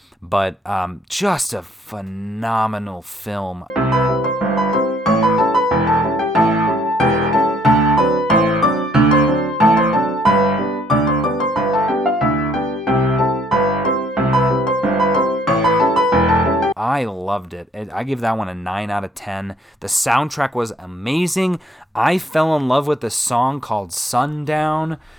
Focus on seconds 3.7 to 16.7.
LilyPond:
<<
  \new Staff \with { instrumentName = "Upright piano" } { \time 2/4 \key c \major \tempo 4 = 92 <c'' c'''>16 <b' b''>8 <c'' c'''>8 <b' b''>16 <c'' c'''>8 | <cis'' cis'''>16 <b' b''>16 <a' a''>16 <b' b''>8 <a' a''>8 <g' g''>16 | <a' a''>4 <g' g''>8 <a' a''>8 | <a' a''>8 <b' b''>8 <c'' c'''>8 <d'' d'''>8~ |
<d'' d'''>16 <c'' c'''>8. <a' a''>16 <c'' c'''>16 <a' a''>8 | <b' b''>4 <d'' d'''>16 <c'' c'''>16 <d'' d'''>16 <c'' c'''>16 | <b' b''>16 <a' a''>16 <g' g''>16 <f' f''>16 <e' e''>8 <g' g''>8 | <g' g''>8 <a' a''>8 <b' b''>8 <c'' c'''>8~ |
<c'' c'''>16 <b' b''>8 <c'' c'''>8 <b' b''>16 <c'' c'''>8 | <cis'' cis'''>16 <b' b''>16 <a' a''>16 <b' b''>8 <a' a''>8 <g' g''>16 | }
  \new Staff \with { instrumentName = "Upright piano" } { \clef bass \time 2/4 \key c \major <c, c>8 <g c' e'>8 <g,, g,>8 <g c' e'>8 | <a,, a,>8 <g cis' e'>8 <e,, e,>8 <g cis' e'>8 | <a,, a,>8 <g cis' e'>8 <e,, e,>8 <g cis' e'>8 | <d, d>8 <fis c' d'>8 <a,, a,>8 <fis c' d'>8 |
<d, d>8 <fis c' d'>8 <a,, a,>8 <fis c' d'>8 | <g,, g,>8 <g b d'>8 <d, d>8 <g b d'>8 | <g,, g,>8 <g b d'>8 <d, d>8 <g b d'>8 | <c, c>8 <g c' e'>8 <g,, g,>8 <g c' e'>8 |
<c, c>8 <g c' e'>8 <g,, g,>8 <g c' e'>8 | <a,, a,>8 <g cis' e'>8 <e,, e,>8 <g cis' e'>8 | }
>>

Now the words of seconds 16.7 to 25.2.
I loved it. I give that one a 9 out of 10. The soundtrack was amazing. I fell in love with a song called Sundown